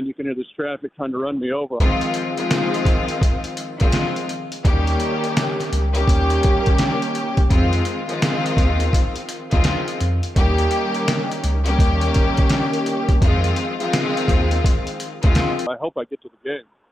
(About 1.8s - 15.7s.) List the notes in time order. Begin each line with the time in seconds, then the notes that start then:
1.80 D#3 F3 G#3 C4 F4
2.01 closed hi-hat
2.14 closed hi-hat
2.36 D#3 F3 G#3 C4 F4, closed hi-hat
2.51 snare, closed hi-hat
2.74 closed hi-hat
2.85 kick, closed hi-hat
3.08 closed hi-hat
3.22 kick, closed hi-hat
3.44 closed hi-hat
3.57 closed hi-hat
3.79 D#3 F3 G#3 C4 F4, kick, closed hi-hat
3.92 snare, closed hi-hat
4.16 closed hi-hat
4.29 closed hi-hat
4.52 closed hi-hat
4.64 D#2 D#3 G3 A#3 C#4 G4, kick, closed hi-hat
4.87 closed hi-hat
5.00 closed hi-hat
5.24 closed hi-hat
5.37 snare, closed hi-hat
5.60 snare, closed hi-hat
5.73 C#2, closed hi-hat
5.93 D#3 G3 A#3 C#4 G4, closed hi-hat
6.08 D#2, kick, closed hi-hat
6.30 closed hi-hat
6.43 kick, closed hi-hat
6.66 kick, closed hi-hat
6.78 snare, closed hi-hat
7.02 closed hi-hat
7.15 closed hi-hat
7.37 kick, closed hi-hat
7.50 F2 D#3 F3 G#3 C4 F4, kick, closed hi-hat
7.73 closed hi-hat
7.85 closed hi-hat
8.08 D#3 F3 G#3 C4 F4, closed hi-hat
8.22 snare, closed hi-hat
8.46 closed hi-hat
8.57 D#2, kick, closed hi-hat
8.80 closed hi-hat
8.93 kick, closed hi-hat
9.16 closed hi-hat
9.29 closed hi-hat
9.51 D#2 D#3 F3 G#3 C4 F4, kick, closed hi-hat
9.64 snare, closed hi-hat
9.88 closed hi-hat
10.00 F2, closed hi-hat
10.23 closed hi-hat
10.36 D#2 D#3 G3 A#3 C#4 G4, kick, closed hi-hat
10.58 closed hi-hat
10.71 closed hi-hat
10.94 closed hi-hat
11.08 snare, closed hi-hat
11.31 closed hi-hat
11.44 C#2, closed hi-hat
11.65 D#3 G3 A#3 C#4 G4, closed hi-hat
11.79 D#2, kick, closed hi-hat
12.01 closed hi-hat
12.14 kick, closed hi-hat
12.37 kick, closed hi-hat
12.49 snare, closed hi-hat
12.73 closed hi-hat
12.86 closed hi-hat
13.09 kick, closed hi-hat
13.22 F2 D#3 F3 G#3 C4 F4, kick, closed hi-hat
13.44 closed hi-hat
13.56 closed hi-hat
13.79 D#3 F3 G#3 C4 F4, closed hi-hat
13.93 snare, closed hi-hat
14.17 closed hi-hat
14.28 D#2, kick, closed hi-hat
14.51 closed hi-hat
14.64 kick, closed hi-hat
14.87 closed hi-hat
15.00 closed hi-hat
15.22 D#2 D#3 F3 G#3 C4 F4, kick, closed hi-hat
15.35 snare, closed hi-hat
15.59 closed hi-hat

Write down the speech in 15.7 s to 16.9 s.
I hope I get to the game.